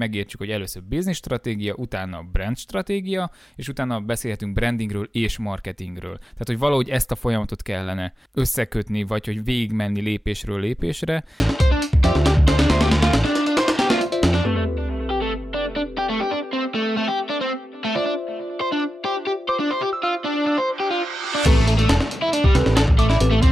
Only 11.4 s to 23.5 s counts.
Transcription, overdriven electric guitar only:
11.60 11.67 C5 medium
11.71 11.82 D4 loud
12.04 12.15 G4 loud
12.26 12.30 G4 medium
12.48 12.55 C5 medium
12.59 12.69 D4 loud
12.70 12.80 C5 medium
12.81 12.88 G4 loud
13.03 13.13 F4 medium
13.25 13.45 D4 medium
13.47 13.57 D4 medium
13.57 13.68 C5 medium
13.79 13.86 G4 medium
13.90 14.01 F4 medium
14.34 14.44 D4 loud
14.45 14.55 A3 medium
14.56 14.63 A3 medium
15.11 15.18 G4 medium
15.22 15.32 A3 medium
15.54 15.65 D4 medium
15.76 15.80 D4 medium
15.98 16.05 G4 medium
16.09 16.19 A3 medium
16.20 16.31 G4 medium
16.31 16.38 D4 medium
16.53 16.63 C4 medium
16.75 16.96 A3 medium
16.97 17.07 A3 medium
17.08 17.18 G4 medium
17.29 17.36 D4 medium
17.41 17.51 C4 medium
17.84 17.95 A3 medium
17.95 18.05 D4 medium
18.06 18.13 D4 medium
18.61 18.68 C5 medium
18.72 18.82 D4 medium
19.05 19.15 G4 medium
19.27 19.31 G4 medium
19.49 19.56 C5 medium
19.59 19.70 D4 medium
19.70 19.81 C5 medium
19.81 19.88 G4 medium
20.03 20.14 F4 medium
20.25 20.46 D4 medium
20.47 20.57 D4 medium
20.58 20.69 C5 medium
20.80 20.87 G4 medium
20.91 21.01 F4 medium
21.35 21.45 D4 medium
21.46 21.66 A3 medium
21.67 21.72 A3 medium
21.78 21.89 A3 medium
21.89 21.93 A4 medium
22.22 22.29 E4 medium
22.33 22.43 D4 medium
22.44 22.54 G3 medium
22.77 22.81 A4 medium
22.99 23.06 A3 medium
23.10 23.17 E4 loud
23.32 23.39 A3 medium
23.43 23.50 C4 medium

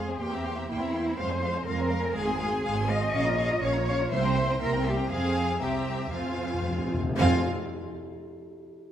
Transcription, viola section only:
0.09 0.21 C4 soft
0.21 0.32 A#3 soft
0.34 0.46 C4 soft
0.46 0.58 A#3 soft
0.56 0.69 C4 soft
0.68 0.80 A#3 soft
0.81 0.94 C4 soft
0.94 1.06 A#3 soft
1.06 1.18 C4 soft
1.18 1.29 G#3 soft
1.30 1.42 C4 soft
1.43 1.55 G#3 soft
1.55 1.67 C4 soft
1.68 1.79 G#3 medium
1.80 1.91 C4 soft
1.91 2.03 G#3 soft
2.03 2.15 C4 soft
2.15 2.26 G#3 medium
2.27 2.39 C4 soft
2.39 2.52 G#3 soft
2.52 2.64 C4 medium
2.64 2.76 G#3 medium
2.78 2.90 C4 medium
2.90 3.02 G#3 soft
3.02 3.15 C4 medium
3.14 3.25 C#4 medium
3.27 3.39 F4 soft
3.39 3.51 C#4 medium
3.51 3.63 F4 medium
3.64 3.75 C#4 medium
3.76 3.88 F4 medium
3.89 4.00 C#4 medium
4.01 4.13 F4 soft
4.13 4.24 A#3 medium
4.26 4.38 C4 soft
4.37 4.49 A#3 soft
4.50 4.62 C4 soft
4.63 4.73 A#3 medium
4.75 4.87 C4 soft
4.87 4.99 A#3 soft
4.99 5.10 C4 soft
5.12 5.58 C4 medium
5.62 6.12 C4 medium
6.13 6.96 C4 soft
7.19 7.47 C4 medium

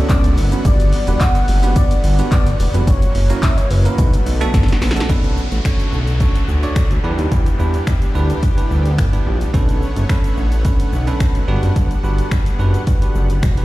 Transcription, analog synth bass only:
0.09 0.39 C#2 medium
0.37 0.55 F#1 medium
0.65 0.92 G1 loud
1.08 1.16 E1 medium
1.48 1.76 F#1 medium
2.04 2.22 G1 medium
2.46 2.55 G1 medium
2.59 2.69 E1 loud
2.74 2.83 F1 loud
2.87 3.05 F#1 loud
3.15 3.33 F#1 loud
3.70 3.88 F#1 medium
3.98 4.16 B1 loud
4.26 4.44 B1 medium
4.54 4.72 F#1 loud
4.82 5.00 A#1 loud
5.09 5.37 B1 loud
5.52 5.60 A1 medium
5.93 6.20 B1 medium
6.48 6.66 D2 medium
6.91 6.99 D2 medium
7.04 7.13 E2 loud
7.19 7.27 D#2 medium
7.32 7.50 E2 loud
7.59 7.77 E2 loud
8.15 8.33 D2 medium
8.71 9.00 D2 medium
8.98 9.16 G1 loud
9.26 9.44 A#1 loud
9.54 9.82 B1 loud
9.96 10.05 F#1 medium
10.37 10.65 A1 medium
10.93 11.11 B1 medium
11.35 11.44 B1 medium
11.48 11.58 G1 loud
11.63 11.71 F#1 medium
11.76 11.94 G1 loud
12.04 12.22 G1 medium
12.59 12.77 F#1 medium
13.15 13.44 F#1 medium
13.43 13.64 E1 loud

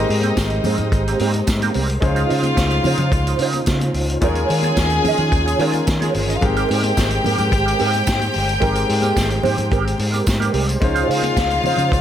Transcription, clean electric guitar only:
0.09 muted clean electric guitar stroke medium
0.23 0.39 A#3 medium
0.23 0.38 C4 medium
0.23 0.38 G4 medium
0.51 muted clean electric guitar stroke medium
0.65 0.84 A#3 medium
0.65 0.78 C4 medium
0.65 0.78 G#4 loud
0.78 muted clean electric guitar stroke soft
0.94 muted clean electric guitar stroke soft
1.08 1.19 A#3 medium
1.08 1.20 C4 medium
1.08 1.21 G4 medium
1.21 1.39 A#3 medium
1.21 1.33 C4 loud
1.21 1.32 G4 loud
1.33 muted clean electric guitar stroke soft
1.47 muted clean electric guitar stroke soft
1.63 1.73 A#3 medium
1.63 1.74 C4 medium
1.63 1.75 G4 medium
1.74 1.89 A#3 medium
1.74 1.89 C4 medium
1.74 1.87 G4 medium
1.88 muted clean electric guitar stroke soft
2.02 muted clean electric guitar stroke soft
2.15 2.28 D#4 medium
2.15 2.30 F4 medium
2.15 2.31 C5 medium
2.29 2.44 D#4 medium
2.29 2.45 F4 medium
2.29 2.43 C5 medium
2.57 muted clean electric guitar stroke soft
2.71 muted clean electric guitar stroke soft
2.84 2.99 D#4 loud
2.84 2.98 F4 medium
2.84 2.97 C5 medium
2.98 3.12 D#4 medium
2.98 3.12 F4 medium
2.98 3.13 C5 medium
3.13 muted clean electric guitar stroke soft
3.27 3.40 D#4 medium
3.27 3.41 F4 medium
3.27 3.41 C5 medium
3.41 3.59 D#4 loud
3.41 3.54 F4 medium
3.41 3.52 C5 loud
3.54 muted clean electric guitar stroke medium
3.67 muted clean electric guitar stroke soft
3.82 muted clean electric guitar stroke soft
4.09 muted clean electric guitar stroke soft
4.22 4.48 F4 medium
4.22 4.48 G#4 medium
4.22 4.48 C#5 medium
4.50 muted clean electric guitar stroke soft
4.64 4.79 F4 medium
4.64 4.79 G#4 medium
4.64 4.78 C#5 medium
4.92 muted clean electric guitar stroke soft
5.06 5.24 F4 medium
5.06 5.20 G#4 medium
5.06 5.19 D#5 medium
5.19 muted clean electric guitar stroke soft
5.33 muted clean electric guitar stroke soft
5.46 5.58 F4 medium
5.46 5.59 G#4 medium
5.46 5.60 C#5 medium
5.59 5.78 F4 medium
5.59 5.73 G#4 medium
5.59 5.72 C#5 loud
5.73 muted clean electric guitar stroke medium
5.87 muted clean electric guitar stroke soft
6.00 6.13 F4 medium
6.00 6.14 G#4 medium
6.00 6.15 C#5 medium
6.15 muted clean electric guitar stroke soft
6.28 muted clean electric guitar stroke soft
6.42 muted clean electric guitar stroke soft
6.57 6.70 C4 medium
6.57 6.71 G4 medium
6.57 6.71 A#4 medium
6.71 6.85 C4 medium
6.71 6.85 G4 medium
6.71 6.83 A#4 medium
6.85 muted clean electric guitar stroke medium
6.98 muted clean electric guitar stroke soft
7.12 muted clean electric guitar stroke soft
7.25 7.39 C4 medium
7.25 7.39 G4 medium
7.25 7.37 A#4 medium
7.38 7.51 C4 medium
7.38 7.52 G4 soft
7.38 7.52 A#4 medium
7.52 muted clean electric guitar stroke soft
7.66 7.78 C4 medium
7.66 7.78 G4 medium
7.66 7.80 A#4 medium
7.79 7.98 C4 loud
7.79 7.92 G4 loud
7.79 7.91 A#4 medium
7.92 muted clean electric guitar stroke soft
8.07 muted clean electric guitar stroke soft
8.19 muted clean electric guitar stroke medium
8.47 muted clean electric guitar stroke soft
8.60 8.86 C4 medium
8.60 8.87 G4 medium
8.60 8.87 A#4 medium
8.88 muted clean electric guitar stroke soft
9.02 9.18 C4 medium
9.02 9.18 G4 medium
9.02 9.17 A#4 medium
9.30 muted clean electric guitar stroke soft
9.42 9.62 C4 medium
9.42 9.58 G4 medium
9.42 9.56 C5 loud
9.57 muted clean electric guitar stroke medium
9.71 9.90 C4 loud
9.71 9.86 G4 medium
9.71 9.85 A#4 loud
9.87 muted clean electric guitar stroke soft
10.00 muted clean electric guitar stroke soft
10.12 10.26 C4 medium
10.12 10.26 G4 medium
10.12 10.27 A#4 medium
10.27 muted clean electric guitar stroke soft
10.40 10.52 C4 medium
10.40 10.53 G4 medium
10.40 10.54 A#4 medium
10.53 10.68 C4 medium
10.53 10.68 G4 medium
10.53 10.67 A#4 medium
10.68 muted clean electric guitar stroke medium
10.81 muted clean electric guitar stroke soft
10.94 11.07 D#4 medium
10.94 11.08 F4 medium
10.94 11.09 C5 loud
11.09 11.23 D#4 medium
11.09 11.24 F4 medium
11.09 11.23 C5 medium
11.37 muted clean electric guitar stroke soft
11.52 muted clean electric guitar stroke soft
11.65 11.78 D#4 medium
11.65 11.77 F4 loud
11.65 11.77 C5 medium
11.78 11.91 D#4 soft
11.78 11.92 F4 medium
11.78 11.92 C5 medium
11.93 muted clean electric guitar stroke soft

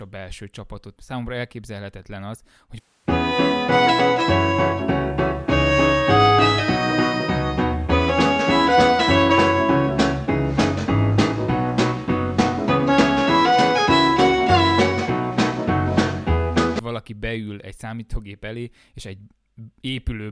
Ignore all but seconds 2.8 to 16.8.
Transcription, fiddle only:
3.10 3.66 B4 medium
3.70 3.90 F#5 loud
3.89 4.01 E5 loud
4.00 4.17 F#5 loud
4.18 4.32 E5 medium
4.30 4.79 C#5 medium
5.49 6.11 C#5 loud
6.10 6.40 F#5 loud
6.40 6.60 E5 loud
6.58 7.59 D#5 medium
7.90 8.11 B4 medium
8.09 8.52 C#5 medium
8.50 8.67 E5 medium
8.68 9.01 F#5 loud
9.00 9.12 E5 medium
9.11 9.29 C#5 loud
9.30 9.85 C#5 medium
12.68 12.76 B4 medium
12.87 13.29 C#5 medium
13.27 13.47 E5 medium
13.45 13.77 F#5 loud
13.75 13.87 G#5 medium
13.89 14.16 E5 loud
14.18 14.46 F#5 medium
14.48 14.81 E5 medium
14.80 15.03 F#5 medium

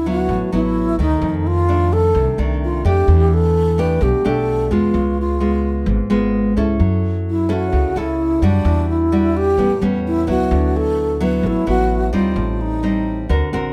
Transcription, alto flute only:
0.10 0.51 F#4 medium
0.54 0.97 E4 medium
1.01 1.49 D#4 medium
1.47 1.94 F4 loud
1.93 2.39 A4 loud
2.64 2.85 F4 medium
2.87 3.35 G4 medium
3.34 3.81 A4 loud
3.80 4.04 B4 medium
4.02 4.27 G4 medium
4.26 4.74 A4 medium
4.73 5.18 F4 medium
5.21 5.85 F4 medium
7.30 7.54 E4 medium
7.53 8.00 F#4 medium
7.98 8.46 E4 medium
8.44 8.89 D4 medium
8.90 9.38 E4 medium
9.37 9.82 G4 loud
10.07 10.27 E4 medium
10.30 10.78 F#4 medium
10.77 11.25 A4 loud
11.23 11.48 B4 medium
11.47 11.68 E4 medium
11.69 12.11 F#4 loud
12.15 12.63 F4 medium
12.61 13.30 D#4 medium

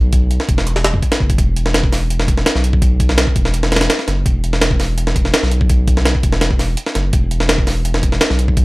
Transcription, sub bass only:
0.00 0.38 B1 loud
0.49 1.01 E1 medium
1.21 1.37 F#1 loud
1.38 1.91 E1 loud
1.92 2.45 E1 loud
2.55 3.26 B1 loud
3.36 3.88 E1 loud
4.08 4.24 F#1 loud
4.26 4.78 E1 loud
4.80 5.32 E1 loud
5.43 6.13 B1 loud
6.23 6.76 E1 loud
6.95 7.12 F#1 loud
7.13 7.66 E1 loud
7.67 8.20 E1 loud
8.30 8.64 B1 loud

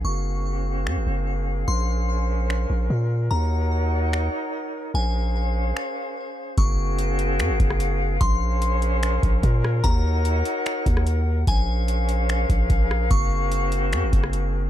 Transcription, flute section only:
0.05 1.66 C4 medium
0.05 1.66 F#4 medium
0.05 3.28 G#4 medium
0.05 6.28 A#4 medium
0.05 3.28 F5 medium
1.68 3.03 C#4 medium
1.68 3.01 C5 medium
3.31 4.93 D#4 medium
3.31 4.67 F#4 medium
3.31 4.93 C#5 medium
3.31 4.70 F#5 medium
4.94 6.56 C#4 medium
4.94 6.56 G#4 medium
4.94 6.56 C5 medium
4.94 6.56 F5 medium
6.58 8.19 C4 medium
6.58 8.19 F#4 medium
6.58 8.19 G#4 medium
6.58 8.19 A#4 medium
6.58 9.81 F5 medium
8.21 9.83 C#4 medium
8.21 9.83 G#4 medium
8.21 11.44 A#4 medium
8.21 9.83 C5 medium
9.84 11.23 D#4 medium
9.84 11.46 F#4 medium
9.84 11.16 C#5 medium
9.84 11.46 F#5 medium
11.47 13.09 C#4 medium
11.47 14.70 G#4 medium
11.47 14.70 A#4 medium
11.47 13.09 C5 medium
11.47 14.51 F5 medium
13.11 14.70 C4 medium
13.11 14.70 F#4 medium

